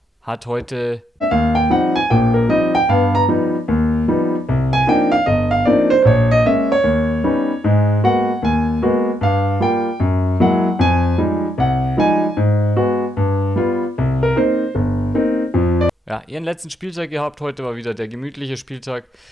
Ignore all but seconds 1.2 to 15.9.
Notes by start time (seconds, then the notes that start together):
1.31 D#2 F5
1.55 G5
1.70 F3 G3 C4 D#4 F#5
1.96 G#5
2.10 A#1 A#2 G5
2.34 A#4
2.49 F3 G3 C4 D#4 D#5
2.75 G5
2.89 G2 B3 F5
3.15 A#5
3.28 F3 G3 B3 D#4
3.68 D#2
4.08 F3 G3 B3 D#4
4.49 C2
4.73 G#5
4.87 F3 A#3 C4 D4 D#4 G5
5.12 F5
5.26 G1 D#5
5.51 F5
5.65 F3 A#3 C4 D4 D#4 D5
5.90 C5
6.03 A#1 C5
6.07 C#5
6.31 D#5
6.45 G#3 A#3 C#4 E5
6.72 C#5
6.84 D#2
7.23 G3 B3 C#4 D#4
7.64 G#2 G#3
8.04 G#3 A#3 B3 F#4 F#5
8.42 D#2 G#5
8.82 G#3 A#3 B3 F#4
9.21 G2 F5
9.60 G3 A#3 F4 G5
10.00 F#2
10.40 F#3 G#3 A#3 E4 F#5
10.79 F2 G#5
11.18 F3 G3 G#3 D#4
11.58 C2 F#5
11.97 F3 G3 G#3 D#4 G#5
12.37 G#2
12.76 G#3 B3 F#4
13.17 G2
13.56 G3 B3 F4
13.98 C2
14.23 A#4
14.36 A#3 C4 D#4 C5
14.75 G1
15.14 A#3 C4 D#4
15.54 F2 F3
15.81 D5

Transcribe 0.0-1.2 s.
hat heute